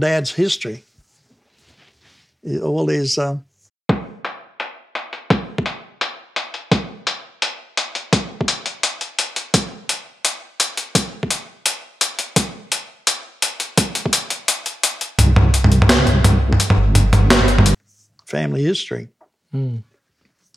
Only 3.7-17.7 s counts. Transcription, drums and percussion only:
3.89 kick, closed hi-hat
4.25 closed hi-hat
4.60 closed hi-hat
4.95 closed hi-hat
5.13 closed hi-hat
5.30 kick, closed hi-hat
5.58 kick
5.66 closed hi-hat
6.01 closed hi-hat
6.36 closed hi-hat
6.54 closed hi-hat
6.72 kick, closed hi-hat
7.07 closed hi-hat
7.42 closed hi-hat
7.77 closed hi-hat
7.95 closed hi-hat
8.13 kick, closed hi-hat
8.41 kick
8.48 closed hi-hat
8.66 closed hi-hat
8.83 closed hi-hat
9.01 closed hi-hat
9.19 closed hi-hat
9.36 closed hi-hat
9.54 kick, closed hi-hat
9.89 closed hi-hat
10.25 closed hi-hat
10.60 closed hi-hat
10.77 closed hi-hat
10.95 kick, closed hi-hat
11.23 kick
11.31 closed hi-hat
11.66 closed hi-hat
12.01 closed hi-hat
12.19 closed hi-hat
12.36 kick, closed hi-hat
12.72 closed hi-hat
13.07 closed hi-hat
13.42 closed hi-hat
13.60 closed hi-hat
13.78 kick, closed hi-hat
13.95 closed hi-hat
14.06 kick
14.13 closed hi-hat
14.30 closed hi-hat
14.48 closed hi-hat
14.66 closed hi-hat
14.83 closed hi-hat
15.01 closed hi-hat
15.19 closed hi-hat, mid tom
15.36 mid tom
15.54 closed hi-hat
15.64 mid tom
15.72 closed hi-hat
15.82 mid tom
15.89 snare, closed hi-hat
16.07 closed hi-hat, mid tom
16.24 closed hi-hat, mid tom
16.53 mid tom
16.60 closed hi-hat
16.70 mid tom
16.95 closed hi-hat, mid tom
17.13 closed hi-hat, mid tom
17.30 snare, closed hi-hat
17.41 mid tom
17.48 closed hi-hat
17.58 mid tom
17.66 closed hi-hat

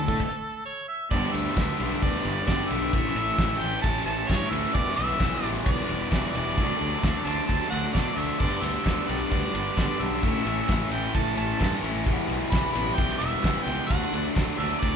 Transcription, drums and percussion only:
0.08 kick, snare
0.20 kick, crash
1.11 kick, crash
1.34 ride
1.56 kick, snare, clap, ride
1.80 ride
2.02 kick, ride
2.15 snare
2.25 ride
2.48 kick, snare, clap, ride
2.71 ride
2.93 kick, ride
3.16 ride
3.37 kick, snare, clap, ride
3.61 ride
3.84 kick, ride
3.97 snare
4.07 ride
4.28 kick, snare, clap, ride
4.53 ride
4.75 kick, ride
4.97 ride
5.20 kick, snare, clap, ride
5.43 ride
5.66 kick, ride
5.89 ride
6.12 kick, snare, clap, ride
6.35 ride
6.58 kick, ride
6.81 ride
7.03 kick, snare, clap, ride
7.27 ride
7.49 kick, ride
7.62 snare
7.72 ride
7.94 kick, snare, clap, ride
8.18 ride
8.40 kick, crash
8.63 ride
8.85 kick, snare, clap, ride
9.09 ride
9.32 kick, ride
9.55 ride
9.77 kick, snare, clap, ride
10.01 ride
10.23 kick, ride
10.47 ride
10.68 kick, snare, clap, ride
10.92 ride
11.15 kick, ride
11.27 snare
11.38 ride
11.60 kick, snare, clap, ride
11.84 ride
12.07 kick, ride
12.29 ride
12.52 kick, snare, clap, ride
12.75 ride
12.98 kick, ride
13.21 ride
13.44 kick, snare, clap, ride
13.68 ride
13.90 kick, ride
14.14 ride
14.36 kick, snare, clap, ride
14.60 ride
14.83 kick, ride

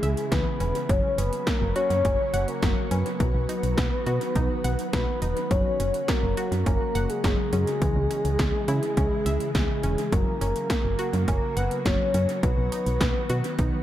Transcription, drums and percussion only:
0.03 closed hi-hat
0.17 closed hi-hat
0.32 kick, snare, closed hi-hat
0.60 closed hi-hat
0.75 closed hi-hat
0.89 kick, closed hi-hat
1.18 closed hi-hat
1.33 closed hi-hat
1.47 kick, snare, closed hi-hat
1.76 closed hi-hat
1.90 closed hi-hat
2.05 kick, closed hi-hat
2.34 closed hi-hat
2.48 closed hi-hat
2.62 kick, snare, closed hi-hat
2.91 closed hi-hat
3.06 closed hi-hat
3.20 kick, closed hi-hat
3.49 closed hi-hat
3.63 closed hi-hat
3.78 kick, snare, closed hi-hat
4.06 closed hi-hat
4.21 closed hi-hat
4.36 kick, closed hi-hat
4.64 closed hi-hat
4.79 closed hi-hat
4.93 kick, snare, closed hi-hat
5.22 closed hi-hat
5.37 closed hi-hat
5.51 kick, closed hi-hat
5.80 closed hi-hat
5.94 closed hi-hat
6.08 kick, snare, closed hi-hat
6.37 closed hi-hat
6.52 closed hi-hat
6.66 kick, closed hi-hat
6.95 closed hi-hat
7.10 closed hi-hat
7.24 kick, snare, closed hi-hat
7.53 closed hi-hat
7.67 closed hi-hat
7.82 kick, closed hi-hat
8.11 closed hi-hat
8.25 closed hi-hat
8.39 kick, snare, closed hi-hat
8.68 closed hi-hat
8.83 closed hi-hat
8.97 kick, closed hi-hat
9.26 closed hi-hat
9.40 closed hi-hat
9.55 kick, snare, closed hi-hat
9.83 closed hi-hat
9.98 closed hi-hat
10.12 kick, closed hi-hat
10.41 closed hi-hat
10.56 closed hi-hat
10.70 kick, snare, closed hi-hat
10.99 closed hi-hat
11.13 closed hi-hat
11.28 kick, closed hi-hat
11.57 closed hi-hat
11.71 closed hi-hat
11.86 kick, snare, closed hi-hat
12.14 closed hi-hat
12.29 closed hi-hat
12.43 kick, closed hi-hat
12.72 closed hi-hat
12.86 closed hi-hat
13.01 kick, snare, closed hi-hat
13.30 closed hi-hat
13.44 closed hi-hat
13.59 kick, closed hi-hat

